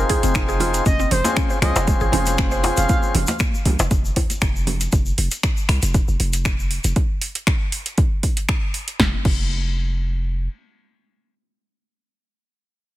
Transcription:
Already playing: C4 D#4 F4 G#4 C5
0.09 G#4, kick, open hi-hat, djembe tone
0.23 F1 C4, closed hi-hat, muted conga, shaker
0.35 D#4, finger snap, kick, closed hi-hat, shaker
0.49 G#4, shaker
0.60 F4, open hi-hat, muted conga, low conga
0.74 closed hi-hat, shaker
0.86 F1 C#4 D#5, kick, closed hi-hat, high conga, djembe tone, shaker
0.99 C4, shaker
1.11 F1 C5, open hi-hat, muted conga, low conga
1.24 C4 C#4 F4 G#4 C5, closed hi-hat, djembe slap, high conga, shaker
1.37 C#4, finger snap, kick, closed hi-hat, high conga, shaker
1.50 C5, muted conga, shaker
1.62 C2 C4 C#4 F4 G#4 C5 D#5, finger snap, open hi-hat, high conga, low conga
1.76 F1, closed hi-hat, djembe slap, shaker
1.87 G#3, kick, closed hi-hat, muted conga, shaker
2.01 G#1 G#4, shaker
2.12 F1 C#4, open hi-hat, djembe tone, high conga, low conga
2.26 closed hi-hat, muted conga, shaker
2.38 C#4, finger snap, kick, closed hi-hat, high conga, shaker
2.51 C5, shaker
2.63 F4, open hi-hat, muted conga, djembe slap
2.77 F1 F5, closed hi-hat, shaker
2.89 F5, kick, closed hi-hat, high conga, djembe tone, low conga, shaker
3.03 shaker
3.15 F1, open hi-hat, muted conga, low conga
3.27 closed hi-hat, djembe slap, high conga, shaker
3.39 finger snap, kick, closed hi-hat, high conga, shaker
3.54 muted conga, shaker
3.65 C2, open hi-hat, high conga, low conga
3.79 F1, closed hi-hat, djembe slap, shaker
3.91 F1, kick, closed hi-hat, muted conga, djembe tone, shaker
4.05 shaker
4.16 kick, open hi-hat, djembe tone
4.30 closed hi-hat, muted conga, shaker
4.41 F1, finger snap, kick, closed hi-hat, shaker
4.56 shaker
4.67 open hi-hat, muted conga, low conga
4.80 closed hi-hat, shaker
4.92 F1, kick, closed hi-hat, shaker
5.06 shaker
5.18 F1, open hi-hat
5.31 closed hi-hat, shaker
5.43 finger snap, kick, closed hi-hat, shaker
5.57 shaker
5.69 C2, finger snap, open hi-hat
5.82 F1, closed hi-hat, shaker
5.94 kick, closed hi-hat, shaker
6.08 F1, shaker
6.20 F1, open hi-hat
6.33 closed hi-hat, shaker
6.45 finger snap, kick, closed hi-hat, shaker
6.59 shaker
6.71 open hi-hat
6.84 F1, closed hi-hat, shaker
6.96 kick, closed hi-hat
7.22 open hi-hat
7.35 closed hi-hat
7.47 finger snap, kick, closed hi-hat
7.72 open hi-hat
7.86 closed hi-hat
7.98 kick, closed hi-hat
8.23 kick, open hi-hat
8.37 closed hi-hat
8.49 finger snap, kick, closed hi-hat
8.74 open hi-hat
8.88 closed hi-hat
9.00 F1, kick, snare
9.25 F1, kick, crash

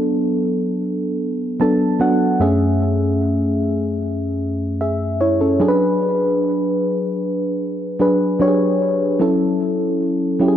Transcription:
Already playing: F#3 B3 D4 A4
1.60 F#3 B3 D4 A4 A5
2.00 F#3 B3 D4 F#4 F#5
2.40 F#2 A3 C#4 G#4 E5
4.81 G#4 E5
5.21 E4 C#5
5.41 C#4 A4
5.60 F#3 D4 G#4 A4
5.68 B4
7.99 F#3 D4 G#4 B4
8.40 F#3 D4 G4 C#5
8.48 G#4
9.19 F#3 C#4 E4 A4
10.40 F#3 C#4 E4 G4
10.48 G#4

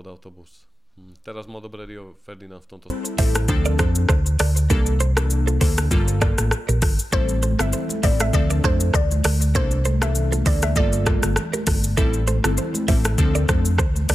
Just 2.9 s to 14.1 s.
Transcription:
Already playing: G3 C4 E4 A4
3.05 shaker
3.18 A1 G3 C4 E4 A4 C5 E5, kick, open hi-hat, shaker
3.35 cross-stick, shaker
3.48 D2 F3 C4 D4 A4, kick, shaker
3.65 A#4 D5, shaker
3.79 F2 F3 C4 D4 A4 C5, kick, cross-stick, shaker
3.95 shaker
4.09 D2 A4 C5, kick, cross-stick, shaker
4.26 shaker
4.39 D2 A#4 D5, cross-stick, open hi-hat, shaker
4.57 shaker
4.70 C2 E3 A#3 D4 G4 A4 A#4, kick, shaker
4.86 shaker
5.00 A4 C5, shaker
5.17 E3 A#3 D4 G4 A4 A#4, cross-stick, shaker
5.30 shaker
5.47 F4 A4, shaker
5.60 D2 E3 A#3 D4 A4 C5, kick, open hi-hat, shaker
5.78 cross-stick, shaker
5.91 G1 G3 A#3 F4 A4, kick, shaker
6.08 shaker
6.21 G3 A#3 F4 A4 A#4 D5, kick, cross-stick, shaker
6.38 A1, cross-stick, shaker
6.51 cross-stick, shaker
6.68 A#1 G4 A#4, shaker
6.82 G1 F4 A4, kick, cross-stick, open hi-hat, shaker
6.99 shaker
7.12 A1 G3 C4 E4 A4 C5, kick, shaker
7.29 shaker
7.43 A4 C5, high conga, shaker
7.59 G1 G3 C4 E4 F4 A4 E5, cross-stick, shaker
7.73 A4 C5, low conga, shaker
7.89 high conga, shaker
8.03 A1 G3 C4 E4 A4 C5 D5 E5, kick, open hi-hat, low conga, shaker
8.20 E5, cross-stick, high conga, shaker
8.33 D2 F3 C4 D4 A4 D5, kick, shaker
8.50 A#4 D5, shaker
8.64 F2 F3 C4 D4 A4 C5, kick, cross-stick, high conga, shaker
8.80 shaker
8.94 D2 A4 C5 D5, kick, cross-stick, low conga, shaker
9.11 high conga, shaker
9.24 D2 A#4 D5, cross-stick, open hi-hat, high conga, shaker
9.42 shaker
9.55 C2 E3 A#3 D4 G4 A4 A#4 C5, kick, shaker
9.71 shaker
9.85 A4 C5, high conga, shaker
10.02 E3 A#3 D4 G4 A4 A#4 E5, cross-stick, shaker
10.15 low conga, shaker
10.32 F4 A4, high conga, shaker
10.45 D2 E3 A#3 D4 A4 C5 D5, kick, open hi-hat, low conga, shaker
10.62 E5, cross-stick, high conga, shaker
10.76 G1 G3 A#3 F4 A4 D5, kick, shaker
10.93 shaker
11.06 G3 A#3 F4 A4 A#4 D5, kick, cross-stick, high conga, shaker
11.23 G1, cross-stick, shaker
11.36 cross-stick, low conga, shaker
11.53 G4 A#4, high conga, shaker
11.67 G1 F4 A4, kick, cross-stick, open hi-hat, high conga, shaker
11.84 shaker
11.97 A1 G3 C4 E4 A4, kick, shaker
12.13 shaker
12.27 A4 C5, high conga, shaker
12.44 G1 G3 C4 E4 F4 A4, cross-stick, shaker
12.57 A4 C5, low conga, shaker
12.74 high conga, shaker
12.88 A1 G3 C4 E4 A4 C5 E5, kick, open hi-hat, low conga, shaker
13.05 cross-stick, high conga, shaker
13.18 D2 F3 C4 D4 A4, kick, shaker
13.35 A#4 D5, shaker
13.48 F2 F3 C4 D4 A4 C5, kick, cross-stick, high conga, shaker
13.65 shaker
13.78 D2 A4 C5, kick, cross-stick, low conga, shaker
13.96 high conga, shaker
14.09 D2 A#4 D5, cross-stick, open hi-hat, high conga, shaker

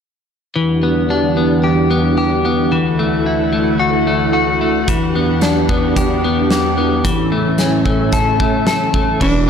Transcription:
0.54 E2 E3 D4 G4 F#5
0.83 B3
1.10 D4
1.37 B3
1.64 G4
1.91 B3
2.18 G4
2.45 B3
2.72 D2 D3 E3 E4 A4
2.99 A3
3.26 E4
3.53 A3
3.80 F#4
4.07 A3
4.33 F#4
4.61 A3
4.87 E2 E3 D4 G4, kick, closed hi-hat
5.15 B3
5.41 D4, snare, closed hi-hat
5.69 B3, kick
5.96 G4, kick, closed hi-hat
6.24 B3
6.51 G4, snare, closed hi-hat
6.78 B3
7.05 A2 E3 C#4 A4 E5, kick, closed hi-hat
7.32 A3
7.58 C#4, snare, closed hi-hat
7.86 A3, kick
8.12 A4, kick, closed hi-hat
8.40 A3, kick
8.67 A4, snare, closed hi-hat
8.94 A3, kick
9.21 E1 E3 D4 G4 E5 B5 D6, kick, crash

